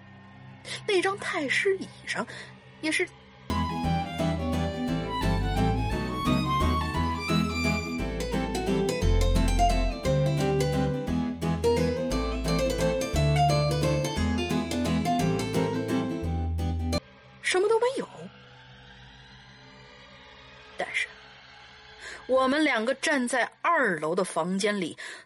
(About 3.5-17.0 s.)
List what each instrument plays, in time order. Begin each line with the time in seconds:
Already playing: upright bass E2
3.50 steel-string acoustic guitar E3 G#3 B3 E4 G#4, violin B5
3.69 steel-string acoustic guitar B3 E4 G#4, violin G#5
3.83 upright bass E2, steel-string acoustic guitar E3 G3 B3 D4 E4 G4 B4, violin G5
4.06 violin F5
4.18 steel-string acoustic guitar E3 G3 B3 D4 E4 G4 B4, violin E5
4.39 steel-string acoustic guitar B3 D4 G4, violin C#5
4.53 steel-string acoustic guitar E3 G3 B3 D4 E4 G4 B4, violin D5
4.74 steel-string acoustic guitar B3 D4 G4
4.87 upright bass A1, steel-string acoustic guitar E3 G3 C4 E4 A4
5.07 violin B5
5.21 upright bass G1, steel-string acoustic guitar E3 G3 C4 E4 A4, violin A5
5.43 steel-string acoustic guitar C4 E4 A4, violin F#5
5.55 upright bass A1, steel-string acoustic guitar E3 G3 C4 E4 A4, violin G5
5.76 steel-string acoustic guitar C4 E4 A4, violin G#5
5.90 upright bass B1, steel-string acoustic guitar B2 F#3 A3 D#4 F#4 B4, violin A5
6.11 violin C#6
6.25 upright bass C#2, steel-string acoustic guitar B2 F#3 A3 D#4 F#4 B4, violin D#6
6.45 steel-string acoustic guitar A3 D#4 F#4, violin C6
6.60 upright bass D#2, steel-string acoustic guitar B2 F#3 A3 D#4 F#4 B4, violin C#6
6.81 steel-string acoustic guitar A3 D#4 F#4, violin A5
6.94 upright bass E2, steel-string acoustic guitar E3 G#3 B3 E4 G#4, violin B5
7.16 violin D6
7.28 steel-string acoustic guitar E3 G#3 B3 E4 G#4, violin E6
7.50 steel-string acoustic guitar B3 E4 G#4, violin D6
7.64 steel-string acoustic guitar E3 G#3 B3 E4 G#4
7.84 steel-string acoustic guitar B3 E4 G#4
7.98 upright bass A1, steel-string acoustic guitar E3 G3 C4 E4 A4
8.20 steel-string acoustic guitar B4
8.33 steel-string acoustic guitar E3 G3 C4 E4 A4
8.54 steel-string acoustic guitar C4 E4 F#4 A4
8.66 steel-string acoustic guitar E3 G3 C4 E4 G4 A4
8.88 steel-string acoustic guitar C4 E4 A4 B4
9.01 upright bass F1, steel-string acoustic guitar F3 A3 C4 E4 A4
9.21 steel-string acoustic guitar C5
9.35 steel-string acoustic guitar F3 A3 C4 E4 A4 E5
9.48 steel-string acoustic guitar G5
9.57 steel-string acoustic guitar C4 E4 A4 F5
9.69 steel-string acoustic guitar F3 A3 C4 E4 A4 E5
9.91 steel-string acoustic guitar C4 E4 A4 D5
10.04 upright bass D2, steel-string acoustic guitar D3 G3 C4 D4 G4 C5
10.26 steel-string acoustic guitar E4
10.38 steel-string acoustic guitar D3 G3 C4 D4 G4
10.59 steel-string acoustic guitar C4 D4 G4 B4
10.72 steel-string acoustic guitar D3 G3 C4 D4 G4
10.94 steel-string acoustic guitar C4 D4 G4
11.07 upright bass E2, steel-string acoustic guitar E3 G#3 B3 E4 G#4
11.41 steel-string acoustic guitar E3 G#3 B3 E4 G#4
11.62 steel-string acoustic guitar B3 E4 G#4 A#4
11.76 steel-string acoustic guitar E3 G#3 B3 E4 G#4 B4
11.97 steel-string acoustic guitar B3 E4 G#4 C5
12.10 upright bass A1, steel-string acoustic guitar E3 A3 C4 E4 A4 D5
12.34 steel-string acoustic guitar E5
12.44 steel-string acoustic guitar E3 A3 C4 E4 A4 D5
12.59 steel-string acoustic guitar C5
12.64 steel-string acoustic guitar C4 E4 A4
12.70 steel-string acoustic guitar B4
12.78 steel-string acoustic guitar E3 A3 C4 E4 A4 C5
13.00 steel-string acoustic guitar C4 E4 A4 D5
13.13 upright bass D2, steel-string acoustic guitar D3 A3 D4 E4 A4 E5
13.36 steel-string acoustic guitar F5
13.48 steel-string acoustic guitar D3 A3 D4 E4 A4 D5
13.68 steel-string acoustic guitar D4 E4 A4 B4
13.81 steel-string acoustic guitar D3 A3 D4 E4 A4 C5
14.02 steel-string acoustic guitar D4 E4 A4
14.16 upright bass E2, steel-string acoustic guitar E3 G#3 B3 E4 G#4
14.38 steel-string acoustic guitar F4
14.49 steel-string acoustic guitar E3 G#3 B3 E4 G#4
14.71 steel-string acoustic guitar B3 D4 E4 G#4
14.85 steel-string acoustic guitar E3 G#3 B3 E4 G#4
15.04 steel-string acoustic guitar B3 E4 F4 G#4
15.19 upright bass A1, steel-string acoustic guitar E3 G3 C4 E4 G4 A4
15.39 steel-string acoustic guitar A4
15.54 steel-string acoustic guitar E3 G3 C4 E4 A4 A#4
15.74 steel-string acoustic guitar C4 E4 A4 C5
15.89 steel-string acoustic guitar E3 G3 C4 E4 A4
16.09 steel-string acoustic guitar C4 E4 A4
16.22 upright bass E2, steel-string acoustic guitar E3 B3 D4 G4
16.58 steel-string acoustic guitar E3 B3 D4 G4
16.79 steel-string acoustic guitar B3 D4 G4
16.92 steel-string acoustic guitar E3 B3 D4 G4 D5